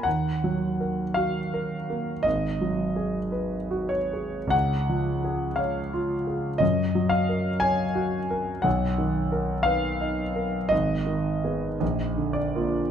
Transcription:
\new Staff \with { instrumentName = "Grand piano" } { \time 4/4 \key ees \minor \tempo 4 = 56 << { ges''4 f''4 ees''4. des''8 | ges''4 f''4 ees''8 f''8 aes''4 | fis''4 f''4 ees''4. d''8 | } \\ { \tuplet 3/2 { ees,8 ges8 bes'8 ges'8 bes'8 bes8 aes,,8 ges8 aes'8 ces''8 ges'8 aes'8 } | \tuplet 3/2 { des,8 f8 aes'8 des''8 f'8 aes'8 ges,8 ges8 bes'8 des''8 ges'8 bes'8 } | \tuplet 3/2 { b,,8 dis8 ais'8 b'8 dis'8 ais'8 aes,,8 ees8 <ces' aes'>8 bes,,8 d8 <bes f'>8 } | } >> }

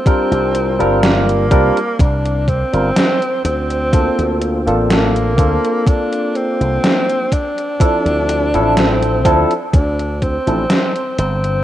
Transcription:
<<
  \new Staff \with { instrumentName = "Tine electric piano" } { \time 4/4 \key d \minor \tempo 4 = 62 <g c' d' f' bes'>8. <g c' d' f' bes'>8. <g c' d' f' bes'>16 r4 <g c' d' f' bes'>16 r4 | <bes c' d' f' a'>8. <bes c' d' f' a'>8. <bes c' d' f' a'>2 r8 | <f c' d' e' a'>8. <f c' d' e' a'>8. <f c' d' e' a'>16 r4 <f c' d' e' a'>16 r4 | }
  \new Staff \with { instrumentName = "Tenor saxophone" } { \time 4/4 \key d \minor c'4 bes4 d'8 c'4 c'8~ | c'8 r8 bes4 d'8 c'4 d'8~ | d'4 c'8 r8 d'8 c'4 c'8 | }
  \new Staff \with { instrumentName = "Slap bass" } { \clef bass \time 4/4 \key d \minor r16 c,8 g,,8. c,16 r16 c,8. g,,16 r8 d,8~ | d,16 d,8 a,,8. d,16 r4 c,16 r4 | r16 d,8 a,,8. d,16 r16 d,8. a,,16 r8 g,,8 | }
  \new DrumStaff \with { instrumentName = "Drums" } \drummode { \time 4/4 <hh bd>16 hh16 hh16 hh16 <hh sn>16 hh16 <hh bd>16 hh16 <hh bd>16 hh16 <hh bd>16 hh16 <hh sn>16 hh16 hh16 hh16 | <hh bd>16 hh16 hh16 hh16 <hh sn>16 hh16 <hh bd>16 hh16 <hh bd>16 hh16 hh16 hh16 <hh sn>16 hh16 <hh bd>16 hh16 | <hh bd>16 hh16 hh16 hh16 <hh sn>16 hh16 <hh bd>16 hh16 <hh bd>16 hh16 <hh bd>16 hh16 <hh sn>16 hh16 hh16 hh16 | }
>>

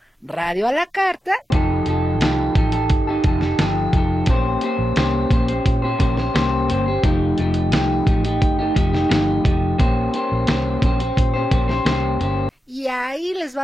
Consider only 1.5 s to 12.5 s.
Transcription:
<<
  \new Staff \with { instrumentName = "Clean electric guitar" } { \time 4/4 \key bes \dorian \tempo 4 = 87 <f ees' g' a'>8 <f ees' g' a'>8 <f ees' g' a'>8 <f ees' g' a'>16 <ees' g' a'>8 <ees' g' a'>16 <f ees' g' a'>16 <ees' g' a'>16 <f ees' g' a'>8 <f ees' g' a'>8 | <bes des' g' c''>8 <bes des' g' c''>8 <bes des' g' c''>8 <bes des' g' c''>16 <des' g' c''>8 <des' g' c''>16 <bes des' g' c''>16 <des' g' c''>16 <bes des' g' c''>8 <bes des' g' c''>16 <des' g' c''>16 | <f a ees' g'>8 <f a ees' g'>8 <f a ees' g'>8 <f a ees' g'>16 <a ees' g'>8 <a ees' g'>16 <f a ees' g'>16 <a ees' g'>16 <f a ees' g'>8 <f a ees' g'>8 | <bes des' g' c''>8 <bes des' g' c''>8 <bes des' g' c''>8 <bes des' g' c''>16 <des' g' c''>8 <des' g' c''>16 <bes des' g' c''>16 <des' g' c''>16 <bes des' g' c''>8 <bes des' g' c''>8 | }
  \new Staff \with { instrumentName = "Fingered electric bass" } { \clef bass \time 4/4 \key bes \dorian f,,8 f,,8 c,8 a,,8 g,,8 f,,8 g,,8 f,,8 | bes,,8 r16 bes,,16 c,8 bes,,8 bes,8 bes,,8 c,8 g,,8 | f,,8 f,,8 c,8 a,,8 g,,8 f,,8 g,,8 f,,8 | bes,,8 r16 bes,,16 c,8 bes,,8 bes,8 bes,,8 c,8 g,,8 | }
  \new DrumStaff \with { instrumentName = "Drums" } \drummode { \time 4/4 <hh bd>8 hh8 <hh sn>8 <hh bd>16 hh16 <hh bd>8 <hh bd>16 sn16 <hh sn>8 <hh bd>8 | <hh bd>8 hh8 <hh sn>8 <hh bd>16 hh16 <hh bd>8 <hh bd>16 sn16 <hh sn>8 hh8 | <hh bd>8 hh16 hh16 <hh sn>8 <hh bd>16 hh16 <hh bd>8 <hh bd>16 sn16 <hh sn>8 <hh bd>8 | <hh bd>8 hh8 <hh sn>8 <hh bd>16 hh16 <hh bd>8 <hh bd>16 sn16 <hh sn>8 hh8 | }
>>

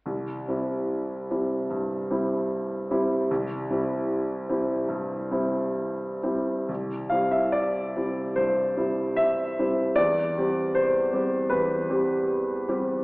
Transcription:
\new Staff \with { instrumentName = "Grand piano" } { \time 4/4 \key c \major \tempo 4 = 75 << { r1 | r1 | r8 f''16 e''16 d''4 c''4 e''4 | d''4 c''4 b'4. r8 | } \\ { c,8 <g c' e'>4 <g c' e'>8 g,8 <g c' e'>4 <g c' e'>8 | c,8 <g c' e'>4 <g c' e'>8 g,8 <g c' e'>4 <g c' e'>8 | c,8 <g c' e'>4 <g c' e'>8 g,8 <g c' e'>4 <g c' e'>8 | e,8 <g c' g'>4 <g c' g'>8 e,8 <g c' g'>4 <g c' g'>8 | } >> }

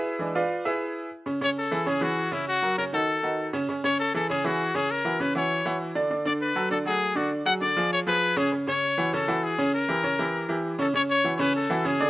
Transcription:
<<
  \new Staff \with { instrumentName = "Trumpet" } { \time 4/4 \key a \major \tempo 4 = 198 r1 | r8 cis''8 a'4 gis'8 fis'4 e'8 | fis'4 ais'8 a'2 r8 | r8 cis''8 a'8 a'8 gis'8 fis'4 gis'8 |
ais'4 b'8 cis''4. r4 | r8 d''8 b'4 a'8 gis'4 fis'8 | r8 fis''8 d''4 cis''8 b'4 gis'8 | r8 cis''4. a'4 gis'4 |
ais'2. r8 a'8 | cis''8 cis''8.~ cis''32 cis''32 b'8 a'4 gis'4 | }
  \new Staff \with { instrumentName = "Upright piano" } { \time 4/4 \key a \major <e' gis' b' e''>4 <f' b' d'' f''>4 <e' gis' b' e''>4. r8 | <cis cis' cis''>8 <cis cis' cis''>4 <e e' gis'>8 <cis cis' cis''>8 <e e' gis'>4 <cis cis' cis''>8~ | <cis cis' cis''>8 <fis fis' ais'>8 <cis cis' cis''>8 <dis dis' fis'>4 <dis dis' fis'>4 <cis cis' cis''>8 | <cis cis' cis''>8 <cis cis' cis''>4 <e e' gis'>8 <cis cis' cis''>8 <e e' gis'>4 <cis cis' cis''>8~ |
<cis cis' cis''>8 <e e' fis'>8 <cis cis' cis''>8 <e e' fis'>4 <e e' fis'>4 <d d' d''>8 | <d d' d''>8 <d d' d''>4 <fis fis' a'>8 <d d' d''>8 <fis a fis'>4 <d d' d''>8~ | <d d' d''>8 <fis fis' aes'>8 <d d' d''>8 <f f' aes'>4 <eis eis' gis'>4 <cis cis' cis''>8 | <cis cis' cis''>8 <cis cis' cis''>4 <e e' fis'>8 <cis cis' cis''>8 <e e' fis'>4 <cis cis' cis''>8~ |
<cis cis' cis''>8 <e e' g'>8 <cis cis' cis''>8 <e e' g'>4 <e e' g'>4 <cis cis' cis''>8 | <cis cis' cis''>4 <e e' fis'>8 <cis cis' cis''>4 <e e' fis'>8 <cis cis' cis''>8 <d d' d''>8 | }
  \new Staff \with { instrumentName = "Upright piano" } { \clef bass \time 4/4 \key a \major r8 <e gis d'>8 r2. | r1 | r1 | r1 |
r1 | r1 | r1 | r1 |
r1 | r1 | }
>>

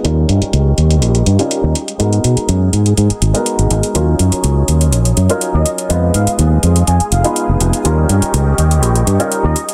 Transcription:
<<
  \new Staff \with { instrumentName = "Analog polysynth" } { \time 4/4 \key aes \dorian \tempo 4 = 123 r1 | r1 | r2. r16 ees''16 r8 | r8 f''16 r4 r16 aes''16 r16 f''8. r8. |
r2. r16 ees''16 r8 | }
  \new Staff \with { instrumentName = "String machine" } { \time 4/4 \key aes \dorian <g' ees'' des'''>2.~ <g' ees'' des'''>8 aes'8~ | aes'1 | <des'' ees'''>1 | <aes' f'' ees'''>1 |
<g' ees'' des'''>2.~ <g' ees'' des'''>8 <aes' ges''>8 | }
  \new Staff \with { instrumentName = "Grand piano" } { \time 4/4 \key aes \dorian <g des' ees' f' bes'>2~ <g des' ees' f' bes'>8. <g des' ees' f' bes'>8. r8 | <aes ces' ees' ges' bes'>2~ <aes ces' ees' ges' bes'>8. <aes ces' ees' ges' bes'>4~ <aes ces' ees' ges' bes'>16 | <ges des' ees' f' bes'>2~ <ges des' ees' f' bes'>8. <ges des' ees' f' bes'>4~ <ges des' ees' f' bes'>16 | <aes ces' ees' f' ces''>2~ <aes ces' ees' f' ces''>8. <aes ces' ees' f' ces''>4~ <aes ces' ees' f' ces''>16 |
<g des' ees' f' bes'>2~ <g des' ees' f' bes'>8. <g des' ees' f' bes'>8. r8 | }
  \new Staff \with { instrumentName = "Fingered electric bass" } { \clef bass \time 4/4 \key aes \dorian ees,8 g,16 r16 des,8 ees,8 bes,,8 g,16 r8 ees,16 r8 | aes,8 ces16 r16 ges,8 aes,8 aes,16 r16 aes,,16 r8 aes,,16 aes,,16 r16 | ees,8 ges,16 r16 des,8 ees,8 bes,,8 ges,16 r8 ees,16 r8 | f,8 aes,16 r16 ees,8 f,8 f,16 r16 f,,16 r8 f,,16 f,,16 r16 |
ees,8 g,16 r16 des,8 ees,8 bes,,8 g,16 r8 ees,16 r8 | }
  \new DrumStaff \with { instrumentName = "Drums" } \drummode { \time 4/4 hh8 hh16 hh16 hh8 hh16 hh16 hh16 hh16 hh16 hh16 hh8 hh16 hh16 | hh16 hh16 hh16 hh16 hh8 hh16 hh16 hh16 hh16 hh16 hh16 hh16 hh16 hh16 hh16 | hh8 hh16 hh16 hh8 hh16 hh16 hh16 hh16 hh16 hh16 hh8 hh16 hh16 | hh8 hh16 hh16 hh8 hh16 hh16 hh16 hh16 hh16 hh16 hh8 hh16 hh16 |
hh8 hh16 hh16 hh8 hh16 hh16 hh16 hh16 hh16 hh16 hh8 hh16 hh16 | }
>>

